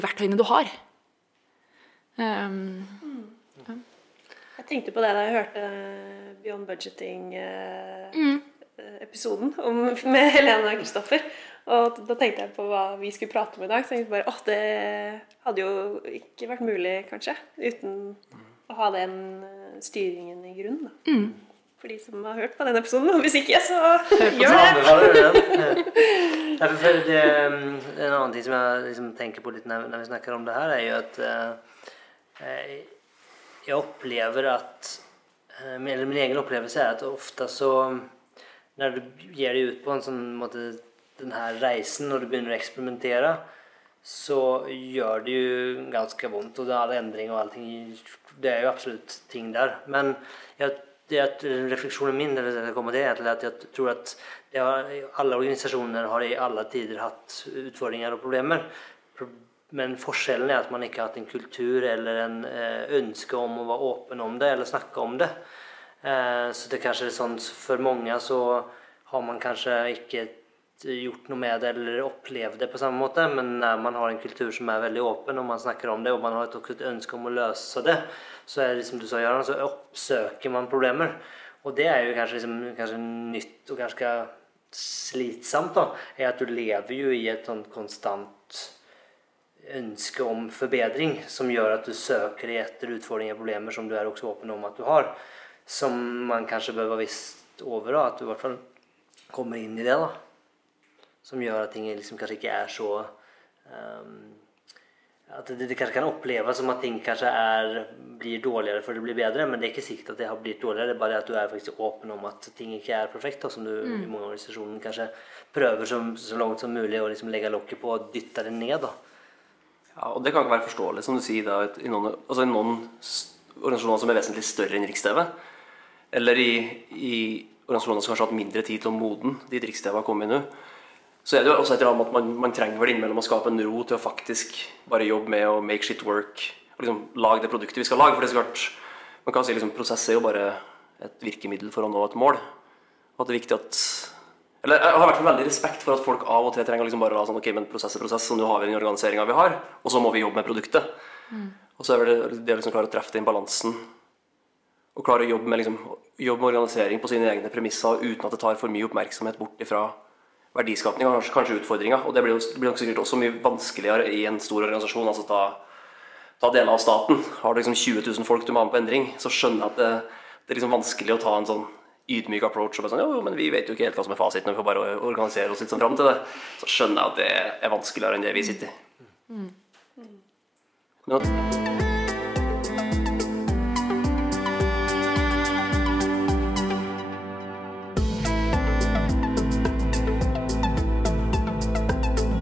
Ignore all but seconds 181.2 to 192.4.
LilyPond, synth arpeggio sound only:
\new Staff \with { instrumentName = "Synth arpeggio sound" } { \time 4/4 \key a \minor \tempo 4 = 107 r16 e''16 r16 a''16 a'16 r16 e''16 r16 a''16 a'16 r16 e''16 r16 a''16 a'16 r16 | g''16 r16 b''16 g'16 r16 g''16 r16 b''16 g'16 r16 g''16 r16 b''16 g'16 r16 g''16 | r16 b''16 g'16 r16 g''16 r16 b''16 g'16 r2 | a'16 r16 e''16 r16 a''16 a'16 r16 e''16 r16 a''16 a'16 r16 e''16 r16 a''16 a'16 |
r16 e''16 r16 a''16 a'16 r16 e''16 r16 a''16 a'16 r16 e''16 r16 a''16 a'16 r16 | }